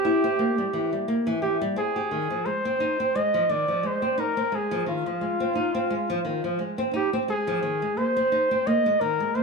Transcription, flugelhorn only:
0.00 1.12 G4 loud
1.42 1.57 G4 medium
1.78 2.47 G#4 loud
2.46 3.17 C5 loud
3.16 3.52 D#5 loud
3.51 3.88 D5 loud
3.86 4.21 C5 loud
4.20 4.57 A#4 loud
4.55 4.88 G#4 medium
4.89 6.64 F4 loud
6.95 7.10 G4 loud
7.30 7.99 G#4 loud
7.98 8.68 C5 loud
8.67 9.02 D#5 loud
9.01 9.37 A#4 loud
9.35 9.43 C5 loud

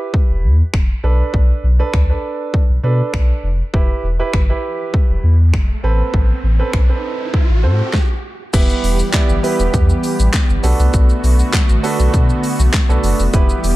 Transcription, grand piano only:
0.00 0.52 E4 medium
0.00 0.52 G4 medium
0.00 0.53 B4 medium
1.04 1.64 D4 medium
1.04 1.64 A4 medium
1.04 1.64 B4 medium
1.79 2.00 D4 medium
1.79 2.00 A4 medium
1.79 2.00 B4 medium
2.09 2.61 D4 medium
2.09 2.61 A4 medium
2.09 2.61 B4 medium
2.83 3.46 D4 medium
2.83 3.46 A4 medium
2.83 3.46 B4 medium
3.73 4.05 E4 medium
3.73 4.05 G4 medium
3.73 4.05 B4 medium
4.19 4.40 E4 medium
4.19 4.40 G4 medium
4.19 4.40 B4 medium
4.49 5.32 E4 medium
4.49 5.32 G4 medium
4.49 5.33 B4 medium
5.83 6.44 C4 medium
5.83 6.44 A4 medium
5.83 6.44 B4 medium
6.59 6.80 C4 medium
6.59 6.80 A4 medium
6.59 6.80 B4 medium
6.89 7.41 C4 medium
6.89 7.41 A4 medium
6.89 7.41 B4 medium
7.63 7.94 C4 medium
7.63 7.94 A4 medium
7.63 7.94 C5 medium
8.53 8.96 B3 medium
8.53 8.96 E4 medium
8.53 8.96 G4 medium
8.53 8.96 B4 medium
9.13 9.35 B3 medium
9.13 9.35 E4 medium
9.13 9.35 G4 medium
9.13 9.35 D5 loud
9.43 10.27 B3 medium
9.43 10.27 E4 medium
9.43 10.27 G4 medium
9.43 10.27 B4 medium
10.63 11.60 B3 medium
10.63 11.60 D4 medium
10.63 11.60 F#4 medium
10.63 11.60 A4 medium
11.83 12.57 B3 medium
11.83 12.57 D4 medium
11.83 12.57 F#4 medium
11.83 12.57 A4 loud
12.89 13.21 B3 medium
12.89 13.21 D4 medium
12.89 13.21 F#4 medium
12.89 13.21 A4 medium
13.33 13.75 B3 medium
13.33 13.75 E4 medium
13.33 13.75 G4 medium
13.33 13.75 B4 loud

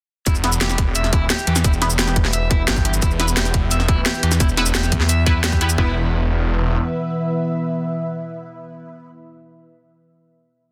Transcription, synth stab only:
0.44 0.49 B3 loud
0.44 0.49 E4 medium
0.44 0.49 B4 loud
1.82 1.86 B3 loud
1.82 1.86 E4 medium
1.82 1.86 B4 loud
3.20 3.24 B3 loud
3.20 3.24 E4 medium
3.20 3.24 B4 loud
4.57 4.62 B3 loud
4.57 4.62 E4 medium
4.57 4.62 B4 loud
5.26 5.31 B3 medium
5.26 5.31 E4 medium
5.26 5.31 B4 loud
5.61 5.69 B3 medium
5.61 5.69 E4 medium
5.61 5.69 B4 medium
5.78 9.09 B3 medium
5.78 9.09 E4 medium
5.78 9.09 B4 medium

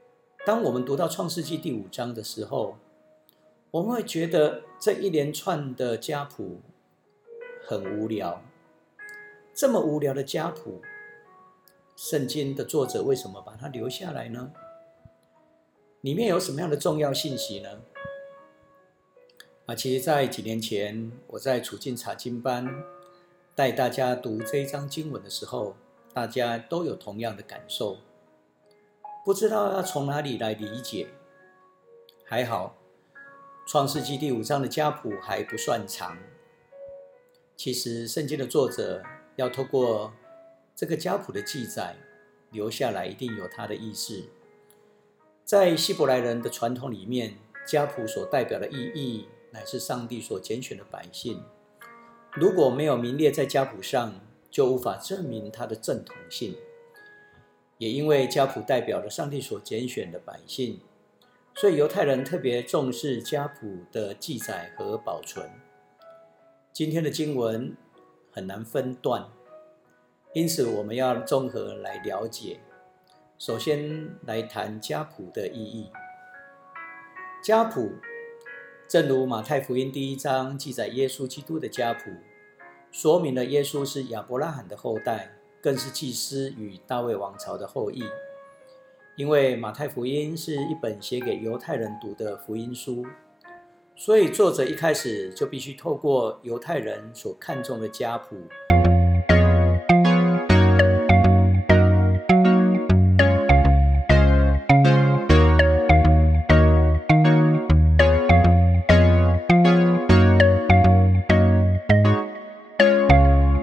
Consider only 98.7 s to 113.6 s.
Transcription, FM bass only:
98.70 98.81 F2 medium
98.84 99.20 F2 medium
99.30 99.77 F2 loud
99.90 100.37 F3 medium
100.50 100.97 F#2 loud
101.09 101.21 F#2 medium
101.24 101.60 F#2 medium
101.69 102.17 F#2 loud
102.29 102.77 F#3 medium
102.90 103.37 F#2 loud
103.50 103.61 C#2 medium
103.65 104.00 C#2 medium
104.10 104.57 C#2 loud
104.70 105.17 C#3 medium
105.30 105.77 D#2 medium
105.90 106.01 D#2 medium
106.05 106.40 D#2 medium
106.50 106.97 D#2 loud
107.10 107.57 D#3 medium
107.70 108.17 D#2 loud
108.30 108.41 F2 medium
108.44 108.80 F2 medium
108.89 109.37 F2 loud
109.50 109.97 F3 medium
110.09 110.57 F#2 loud
110.69 110.81 F#2 medium
110.84 111.20 F#2 medium
111.29 111.77 F#2 loud
111.89 112.13 G#2 medium
113.09 113.57 C#2 loud

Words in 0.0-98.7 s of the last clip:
当我们读到创世纪第五章的时候，我们会觉得这一连串的家谱很无聊。这么无聊的家谱，圣经的作者为什么把它留下来呢？里面有什么样的重要信息呢？啊，其实，在几年前，我在处境查经班。带大家读这一章经文的时候，大家都有同样的感受，不知道要从哪里来理解。还好，《创世纪》第五章的家谱还不算长。其实，圣经的作者要透过这个家谱的记载留下来，一定有他的意思。在希伯来人的传统里面，家谱所代表的意义，乃是上帝所拣选的百姓。如果没有名列在家谱上，就无法证明它的正统性。也因为家谱代表了上帝所拣选的百姓，所以犹太人特别重视家谱的记载和保存。今天的经文很难分段，因此我们要综合来了解。首先来谈家谱的意义。家谱，正如马太福音第一章记载耶稣基督的家谱，说明了耶稣是亚伯拉罕的后代，更是祭司与大卫王朝的后裔。因为马太福音是一本写给犹太人读的福音书，所以作者一开始就必须透过犹太人所看重的家谱，